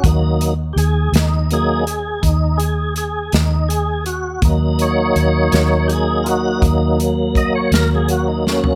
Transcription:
<<
  \new Staff \with { instrumentName = "Tonewheel organ" } { \time 12/8 \key ees \minor \tempo 4. = 55 r4 <g' aes'>8 ees'8 aes'8 aes'8 ees'8 aes'8 aes'8 ees'8 aes'8 ges'8 | r8 des''4. <g' aes'>8 <f' ges'>8 ees'8 r8 ees''16 des''16 bes'16 aes'16 ges'16 ees'16 des'8 | }
  \new Staff \with { instrumentName = "Tonewheel organ" } { \time 12/8 \key ees \minor <ges bes ees'>8 r4. <ges bes ees'>8 r2. r8 | <ges bes ees'>1. | }
  \new Staff \with { instrumentName = "Fingered electric bass" } { \clef bass \time 12/8 \key ees \minor ees,4 ees,8 ees,4. ees,4. ees,4. | ees,4 ees,8 ees,4. ees,4. ees,4. | }
  \new DrumStaff \with { instrumentName = "Drums" } \drummode { \time 12/8 <hh bd>8 hh8 hh8 <hh sn>8 hh8 hh8 <hh bd>8 hh8 hh8 <hh sn>8 hh8 hh8 | <hh bd>8 hh8 hh8 <hh sn>8 hh8 hh8 <hh bd>8 hh8 <hh bd>8 <hh sn>8 hh8 sn16 tomfh16 | }
>>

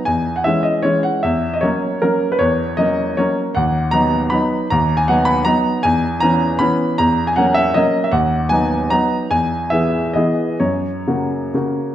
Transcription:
<<
  \new Staff \with { instrumentName = "Grand piano" } { \time 3/4 \key b \major \tempo 4 = 154 gis''8. fis''16 e''8 dis''8 cis''8 fis''8 | e''8. dis''16 cis''4 ais'8. b'16 | cis''4 dis''4 cis''8 r8 | fis''4 ais''4 b''4 |
ais''8. gis''16 fis''8 b''8 ais''4 | gis''4 ais''4 b''4 | ais''8. gis''16 fis''8 e''8 dis''8. e''16 | fis''4 gis''4 ais''4 |
gis''4 e''4 dis''4 | cis''2. | }
  \new Staff \with { instrumentName = "Grand piano" } { \time 3/4 \key b \major e,4 <e gis cis'>4 <e gis cis'>4 | e,4 <fis ais cis'>4 <fis ais cis'>4 | e,4 <fis ais cis'>4 <fis ais cis'>4 | dis,4 <fis b dis'>4 <fis b dis'>4 |
dis,4 <fis b dis'>4 <fis b dis'>4 | e,4 <e b cis'>4 <e b cis'>4 | e,4 <fis ais cis'>4 <fis ais cis'>4 | dis,4 <fis b dis'>4 <fis b dis'>4 |
e,4 <e b gis'>4 <e b gis'>4 | fis,4 <cis ais fis'>4 <cis ais fis'>4 | }
>>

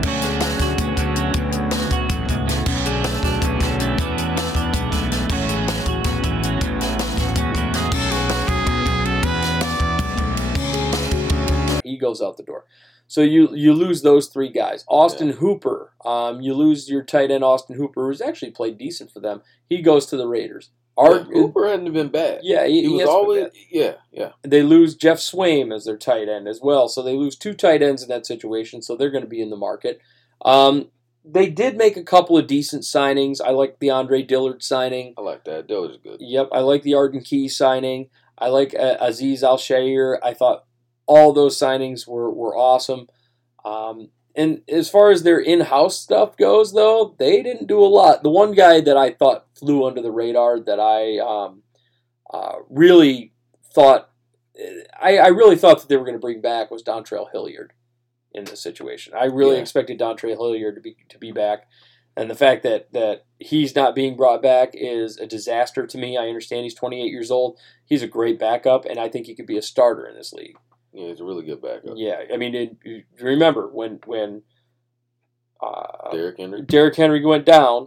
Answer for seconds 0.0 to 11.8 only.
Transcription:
<<
  \new Staff \with { instrumentName = "Trumpet" } { \time 7/8 \key d \lydian \tempo 4 = 160 r2. r8 | r2. r8 | r2. r8 | r2. r8 |
r2. r8 | r2 fis'4 gis'8 | a'8 fis'4 gis'4. a'8 | b'4 d''2 r8 |
r2. r8 | }
  \new Staff \with { instrumentName = "Handpan" } { \time 7/8 \key d \lydian cis'8 gis'4 fis'8 b4 cis'8 | b4 b4 a8 b4 | cis'8 gis'4 fis'8 b4 cis'8 | b4 b4 gis8 a4 |
cis'8 gis'4 fis'8 b4 cis'8 | b4 b4 gis8 a4 | cis'8 gis'4 fis'8 b4 cis'8 | b4 b4 gis8 a4 |
cis'8 gis'4 fis'8 cis'4 d'8 | }
  \new Staff \with { instrumentName = "Clean electric guitar" } { \clef bass \time 7/8 \key d \lydian << { <d fis cis' fis'>4 fis8 fis'8 cis'4 fis8~ | fis4 fis8 fis'2 | r4 a8 d'8 cis'4 a8 | <e a b d'>4 a8 d'8 b4 a8 |
<e fis cis' fis'>4 fis8 fis'8 cis'4 fis8~ | fis4 fis8 fis'8 cis'4 fis8~ | fis2.~ fis8 | r2. r8 |
r2. r8 | } \\ { d,8 d2 d4 | d,2 fis,8 gis,8 a,8 | b,8 d2 d4 | e,8 e2 e4 |
a,8 e2 e4 | a,8 e2 e4 | r2. r8 | r2. r8 |
r2. r8 | } >> }
  \new Staff \with { instrumentName = "Fingered electric bass" } { \clef bass \time 7/8 \key d \lydian d,4. d,8 d,8 d,4 | d,4. d,8 a,,8 cis,4 | b,,4. b,,8 b,,8 b,,4 | e,4. e,8 b,,8 b,,4 |
a,,4. a,,8 a,,8 a,,4 | a,,4. a,,8 e,8 e,4 | b,,4. b,,8 b,,8 b,,4 | e,4. e,8 b,,8 b,,4 |
d,4. d,8 d,8 d,4 | }
  \new DrumStaff \with { instrumentName = "Drums" } \drummode { \time 7/8 <cymc bd>8 <hh sn>8 <hh sn>8 <hh bd sn>8 <hh bd>8 <hh bd>8 hh8 | <hh bd>8 hh8 <hh sn>8 <hh bd>8 <hh bd>8 <hh bd>8 <hh sn>8 | <cymc bd>8 hh8 <hh sn>8 <hh bd sn>8 <hh bd>8 <hh bd sn>8 hh8 | <hh bd>8 hh8 <hh sn>8 <hh bd>8 <hh bd>8 <hh bd sn>8 <hh sn>8 |
<cymc bd>8 hh8 <hh sn>8 <hh bd>8 <hh bd sn>8 <hh bd>8 hh8 | <hh bd>8 <hh sn>8 <hh sn>8 <hh bd sn>8 <hh bd>8 <hh bd>8 <hh sn>8 | <cymc bd>8 <cymr sn>8 <cymr sn>8 <bd cymr>8 <bd cymr>8 <bd cymr>8 cymr8 | <bd cymr>8 <cymr sn>8 <cymr sn>8 <bd cymr>8 <bd cymr>8 <bd cymr>8 cymr8 |
<cymc bd>8 cymr8 <cymr sn>8 <bd cymr>8 <bd cymr>8 <bd cymr>8 <cymr sn>8 | }
>>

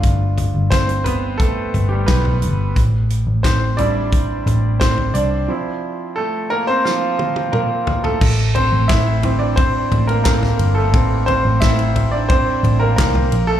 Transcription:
<<
  \new Staff \with { instrumentName = "Grand piano" } { \time 4/4 \key a \phrygian \tempo 4 = 88 << { r4 <c' c''>8 <b b'>8 <a a'>8. <g g'>16 <b b'>8. r16 | r4 <c' c''>8 <d' d''>8 r4 <c' c''>8 <d' d''>8 | r4 <a a'>8 <bes bes'>16 <c' c''>16 <f f'>4 <bes bes'>8. <a a'>16~ | <a a'>8 <c' c''>8 <e' e''>8. <d' d''>16 <c' c''>8. <bes bes'>16 <bes bes'>8. <a a'>16~ |
<a a'>8 <c' c''>8 <e' e''>8. <d' d''>16 <c' c''>8. <bes bes'>16 <bes bes'>8. <a a'>16 | } \\ { <a d' f'>2.~ <a d' f'>8 r8 | r4. <g c' e'>8 r2 | <f c' e'>1 | r4. <e c'>4. <e c' a'>8 r8 |
<e a c'>8 r2. r8 | } >> }
  \new Staff \with { instrumentName = "Picked electric bass" } { \clef bass \time 4/4 \key a \phrygian g,,8. g,,4.~ g,,16 g,,8 b,,8 g,,8 | a,,8. a,,4.~ a,,16 a,,4 c,8 | r1 | a,,8. a,,4.~ a,,16 a,,4 g,,8 |
a,,8. a,,4.~ a,,16 a,,8 c,8 bes,,8 | }
  \new DrumStaff \with { instrumentName = "Drums" } \drummode { \time 4/4 <hh bd>8 <hh tomfh>8 <hc hh bd sn>16 hh16 <hh tomfh>8 <hh bd>8 <hh tomfh>8 <hc hh bd sn>16 tomfh16 hh8 | <hh bd>8 hh8 <hc hh bd sn>8 <hh tomfh>8 <hh bd>8 <hh tomfh>8 <hc hh bd sn>16 tomfh16 hh8 | r4 r4 sn8 tommh16 tommh16 toml8 tomfh16 tomfh16 | <cymc bd>8 <cymr tomfh>8 <hc bd cymr sn>8 <cymr tomfh>8 <bd cymr>8 <cymr tomfh>16 cymr16 <hc bd cymr sn>16 <sn tomfh>16 cymr8 |
<bd cymr>8 <cymr tomfh>8 <hc bd cymr sn>16 cymr16 <cymr tomfh>8 <bd cymr>8 <cymr tomfh>8 <hc bd cymr sn>16 tomfh16 cymr8 | }
>>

